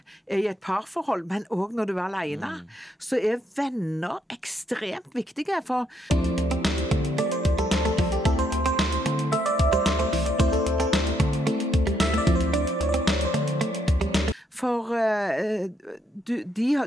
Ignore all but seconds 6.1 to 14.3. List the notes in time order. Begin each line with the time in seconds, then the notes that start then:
Already playing: G4 A4 C5 D5
6.11 D2 F3 C4 D4 E4, kick, closed hi-hat
6.24 closed hi-hat
6.38 D2, muted clean electric guitar stroke, closed hi-hat
6.51 C4, closed hi-hat
6.65 D2, snare, closed hi-hat
6.78 closed hi-hat
6.91 D3 A3, kick, closed hi-hat
7.05 closed hi-hat
7.18 A3 D5, closed hi-hat
7.32 C5, closed hi-hat
7.45 D2, muted clean electric guitar stroke, kick, closed hi-hat
7.58 G3 A4, closed hi-hat
7.71 D2, muted clean electric guitar stroke, snare, closed hi-hat
7.85 A3 A4, closed hi-hat
7.98 C2 F3, kick, open hi-hat
8.12 G4, closed hi-hat
8.25 D2 A3 C4 E4 A4, kick, closed hi-hat
8.39 C5, closed hi-hat
8.52 D2, muted clean electric guitar stroke, closed hi-hat
8.66 C4 C5, closed hi-hat
8.79 D2, snare, closed hi-hat
8.92 closed hi-hat
9.05 D3 A3 C4 E4, closed hi-hat
9.19 closed hi-hat
9.32 A3 E5, closed hi-hat
9.46 D5, closed hi-hat
9.59 D2, muted clean electric guitar stroke, kick, closed hi-hat
9.72 G3 C5, closed hi-hat
9.86 D2, muted clean electric guitar stroke, snare, closed hi-hat
9.99 A3 C5, closed hi-hat
10.13 C2 E3, open hi-hat
10.26 D5, closed hi-hat
10.39 D2 A3 C4 E4 C5, kick, closed hi-hat
10.52 A4, closed hi-hat
10.66 D2, muted clean electric guitar stroke, closed hi-hat
10.80 C4 A4, closed hi-hat
10.93 D2, snare, closed hi-hat
11.07 closed hi-hat
11.20 D3 A3, kick, closed hi-hat
11.33 closed hi-hat
11.46 A3 C4 E4, closed hi-hat
11.60 closed hi-hat
11.74 D2, muted clean electric guitar stroke, kick, closed hi-hat
11.87 G3, closed hi-hat
12.00 D2 E5, muted clean electric guitar stroke, snare, closed hi-hat
12.14 A3, closed hi-hat
12.18 D5
12.27 D2 F3 C4 E4, kick, closed hi-hat
12.36 C5
12.41 closed hi-hat
12.53 D4 D5, closed hi-hat
12.67 closed hi-hat
12.80 D2 C#5, muted clean electric guitar stroke, closed hi-hat
12.89 D5
12.94 C4, closed hi-hat
13.07 D2, snare, closed hi-hat
13.21 C5, closed hi-hat
13.34 D3 A3, closed hi-hat
13.48 closed hi-hat
13.61 A3, closed hi-hat
13.75 closed hi-hat
13.88 D2, muted clean electric guitar stroke, kick, closed hi-hat
14.01 G3, closed hi-hat
14.14 D2, muted clean electric guitar stroke, snare, closed hi-hat
14.28 A3, closed hi-hat